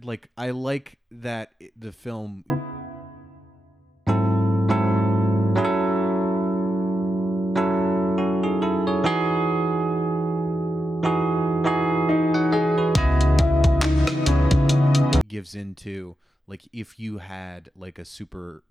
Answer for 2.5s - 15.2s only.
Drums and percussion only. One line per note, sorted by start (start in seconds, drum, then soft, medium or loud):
12.95 kick loud
12.95 closed hi-hat medium
13.21 closed hi-hat soft
13.39 kick medium
13.39 closed hi-hat medium
13.64 kick loud
13.64 closed hi-hat soft
13.82 clap loud
13.82 closed hi-hat medium
14.07 cross-stick loud
14.07 closed hi-hat medium
14.26 closed hi-hat medium
14.51 kick loud
14.51 closed hi-hat medium
14.69 closed hi-hat medium
14.95 closed hi-hat soft
15.13 closed hi-hat medium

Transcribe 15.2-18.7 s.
gives into like if you had like a super